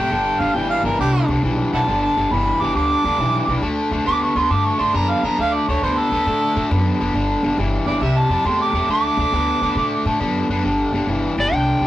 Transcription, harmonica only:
0.00 0.41 G5 medium
0.40 0.56 F5 medium
0.54 0.69 G5 medium
0.70 0.84 F5 medium
0.84 0.98 A#4 medium
1.00 1.28 G4 medium
1.73 1.79 E5 medium
1.73 1.81 F#5 medium
1.73 2.01 A5 medium
2.03 2.34 A5 medium
2.33 2.63 B5 medium
2.62 2.75 D6 medium
2.76 3.61 D6 loud
4.08 4.22 D6 loud
4.23 4.40 C#6 medium
4.38 4.53 C6 medium
4.52 4.67 D6 medium
4.65 4.82 C#6 medium
4.80 4.96 C6 medium
4.95 5.12 A#5 medium
5.11 5.26 F5 medium
5.25 5.39 A#5 medium
5.41 5.55 F5 loud
5.54 5.67 D5 medium
5.68 5.82 C#5 medium
5.83 5.99 C5 medium
5.98 6.83 A4 loud
7.87 8.04 D5 medium
8.02 8.19 E5 medium
8.18 8.48 A5 medium
8.47 8.60 C6 medium
8.61 8.89 D6 medium
8.91 10.17 D6 loud

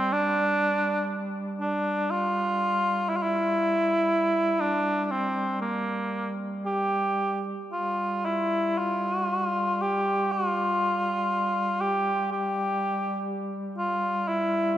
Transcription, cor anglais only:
0.00 0.14 C4 medium
0.13 1.12 D4 loud
1.61 2.13 D4 medium
2.11 3.11 F4 medium
3.09 3.19 E4 medium
3.17 3.24 F4 medium
3.23 4.62 E4 medium
4.60 5.05 D4 medium
5.05 5.12 D4 medium
5.11 5.61 C4 medium
5.61 6.33 A#3 medium
6.66 7.41 G4 medium
7.73 8.27 F4 medium
8.25 8.80 E4 medium
8.78 9.83 F4 medium
9.82 10.33 G4 medium
10.32 11.82 F4 medium
11.81 12.30 G4 medium
12.32 13.26 G4 medium
13.78 14.30 F4 medium
14.28 14.77 E4 medium

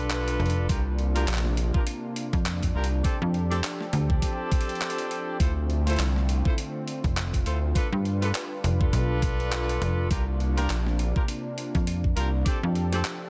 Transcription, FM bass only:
0.00 0.38 B1 medium
0.40 0.67 F1 loud
2.33 2.73 F2 medium
3.22 3.62 F2 loud
3.93 4.20 D2 medium
7.04 7.44 F1 medium
7.92 8.32 G2 loud
8.64 8.91 F1 loud
8.93 9.79 B1 loud
9.82 10.09 F1 loud
11.75 12.15 F2 medium
12.63 13.03 F2 loud

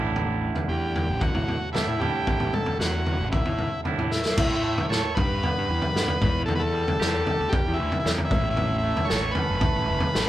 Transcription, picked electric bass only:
0.00 0.50 A1 medium
0.68 1.10 E2 medium
1.08 1.28 A1 medium
1.34 1.54 A2 medium
1.87 2.07 A2 medium
2.27 2.47 A1 medium
2.79 3.21 E2 medium
3.19 3.39 A1 medium
3.46 3.66 A2 medium
3.98 4.18 A2 medium
4.38 4.78 A2 loud
4.90 5.00 A2 medium
5.17 5.47 G2 medium
5.57 5.67 G2 medium
5.70 5.79 E2 medium
5.96 6.05 G2 loud
6.22 6.82 E2 loud
7.00 7.20 E2 medium
7.40 7.50 D2 medium
7.67 7.76 E2 medium
7.80 7.89 D2 medium
8.05 8.15 E2 loud
8.31 8.91 A1 loud
9.11 9.30 A1 medium
9.49 9.59 F#1 medium
9.76 9.85 A1 medium
9.89 9.98 F#1 loud
10.15 10.28 A1 loud

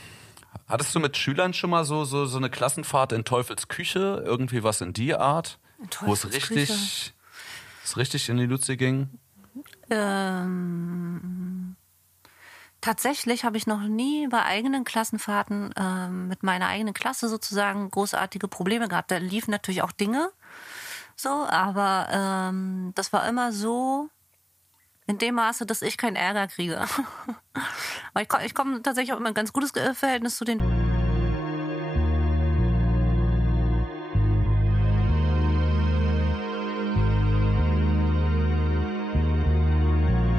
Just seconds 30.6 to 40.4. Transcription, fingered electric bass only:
30.60 31.31 A#1 medium
31.96 32.56 D#2 medium
32.58 33.81 A#1 medium
34.15 34.42 G#1 medium
34.46 35.06 G#1 medium
35.08 36.31 D#2 medium
36.96 37.56 G#1 medium
37.58 38.80 D#2 medium
39.15 39.42 D#2 medium
39.46 40.06 D#2 medium
40.08 40.38 A#1 medium

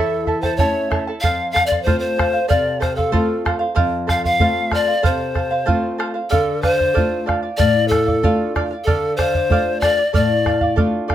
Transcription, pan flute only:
0.00 0.41 A4 medium
0.41 0.58 C5 medium
0.56 1.05 C#5 loud
1.20 1.50 F5 loud
1.51 1.66 F5 loud
1.66 1.82 D5 medium
1.82 1.99 C5 medium
1.99 2.50 C5 loud
2.48 2.80 D5 medium
2.81 2.97 C5 medium
2.96 3.44 A4 medium
4.10 4.24 F5 medium
4.25 4.76 F5 loud
4.74 5.07 D5 medium
5.05 6.00 C5 medium
6.30 6.60 A4 medium
6.62 7.22 C5 loud
7.57 7.89 D5 loud
7.88 8.53 A4 medium
8.84 9.14 A4 medium
9.17 9.82 C5 medium
9.81 10.12 D5 loud
10.15 10.73 D5 medium

